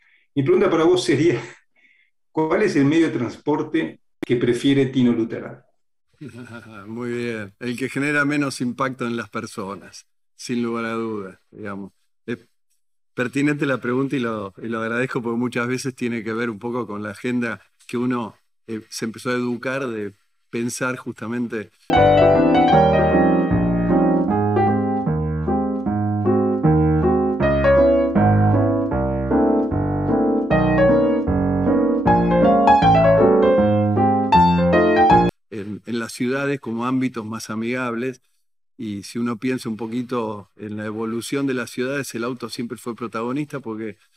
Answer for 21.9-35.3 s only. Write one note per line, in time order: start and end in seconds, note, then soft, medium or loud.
21.90 22.16 E5 medium
21.90 22.21 F#5 medium
21.96 22.29 G1 medium
21.96 22.20 B4 medium
21.96 22.69 D5 medium
22.17 22.59 E5 medium
22.22 22.69 G4 medium
22.22 22.69 B4 medium
22.34 22.61 E3 medium
22.34 22.61 B3 medium
22.34 22.61 C4 soft
22.34 22.62 D4 medium
22.55 22.71 F#5 medium
22.68 22.97 G5 medium
22.72 23.06 D#2 medium
22.72 23.06 G3 medium
22.72 22.98 A#4 medium
22.72 23.46 C#5 medium
22.93 24.10 D#5 medium
22.99 24.13 G4 medium
22.99 24.13 A#4 medium
23.11 23.39 F3 medium
23.11 23.39 G3 medium
23.11 23.38 C4 soft
23.11 23.39 C#4 soft
23.11 23.39 D#4 medium
23.50 23.85 A#1 medium
23.89 24.17 F3 medium
23.89 24.18 G3 soft
23.89 24.18 C4 soft
23.89 24.18 C#4 soft
23.89 24.18 D#4 medium
24.28 24.63 G#2 medium
24.28 24.56 G#4 medium
24.56 24.66 G4 medium
24.67 24.95 G#3 soft
24.67 24.96 C4 soft
24.67 24.96 G4 soft
25.06 25.41 D#2 medium
25.47 25.74 G#3 soft
25.47 25.75 C4 soft
25.47 25.75 G4 soft
25.86 26.19 G#2 medium
26.25 26.52 G#3 medium
26.25 26.52 C4 soft
26.25 26.52 F#4 medium
26.63 26.97 D#2 medium
26.63 26.97 D#3 medium
27.02 27.29 G#3 soft
27.02 27.29 C4 soft
27.02 27.29 F#4 medium
27.40 27.73 C#2 medium
27.40 27.66 D#5 medium
27.64 28.00 C#5 medium
27.77 28.04 B3 medium
27.77 28.04 C#4 soft
27.77 28.04 E4 medium
28.15 28.49 G#1 medium
28.15 28.49 G#2 medium
28.53 28.81 B3 medium
28.53 28.80 C#4 soft
28.53 28.81 E4 medium
28.91 29.25 C2 medium
29.31 29.58 A3 medium
29.31 29.58 A#3 soft
29.31 29.58 C4 soft
29.31 29.58 D4 soft
29.31 29.59 E4 medium
29.71 30.05 G1 medium
30.08 30.37 A3 soft
30.08 30.37 A#3 soft
30.08 30.37 C4 soft
30.08 30.37 D4 soft
30.08 30.37 E4 soft
30.50 30.84 B1 medium
30.50 30.84 D#3 medium
30.50 30.76 D#5 medium
30.78 31.13 C#5 medium
30.88 31.16 A#3 soft
30.88 31.16 B3 soft
30.88 31.17 C#4 soft
30.88 31.16 D#4 medium
31.27 31.61 F#1 medium
31.66 31.94 A#3 medium
31.66 31.94 B3 soft
31.66 31.94 C#4 soft
31.66 31.94 D#4 medium
32.05 32.39 A#1 medium
32.05 32.39 A#2 medium
32.05 32.31 G#5 medium
32.31 32.43 C5 medium
32.42 32.70 G#3 medium
32.42 32.69 A#3 soft
32.42 32.70 C#4 medium
32.42 32.69 F5 medium
32.67 32.81 G#5 loud
32.82 33.15 A1 medium
32.82 32.94 G5 medium
32.95 33.07 E5 medium
33.04 33.18 C#5 medium
33.18 33.47 G3 medium
33.18 33.47 A3 soft
33.18 33.47 B3 soft
33.18 33.47 C#4 medium
33.18 33.47 F#4 medium
33.18 33.44 A4 medium
33.42 33.79 C5 medium
33.58 33.91 G#2 medium
33.96 34.23 G#3 medium
33.96 34.23 C4 soft
33.96 34.23 G4 medium
34.32 34.68 F2 medium
34.32 34.58 A5 loud
34.58 34.72 C5 medium
34.73 35.00 A3 medium
34.73 35.00 D#4 medium
34.73 35.00 F4 medium
34.73 34.98 D#5 medium
34.96 35.10 G5 medium
35.10 35.29 A#1 medium
35.10 35.29 A#2 medium
35.10 35.29 G#5 medium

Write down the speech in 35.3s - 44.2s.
en, las ciudades como ámbitos más amigables. Y si uno piensa un poquito en la evolución de las ciudades, el auto siempre fue protagonista porque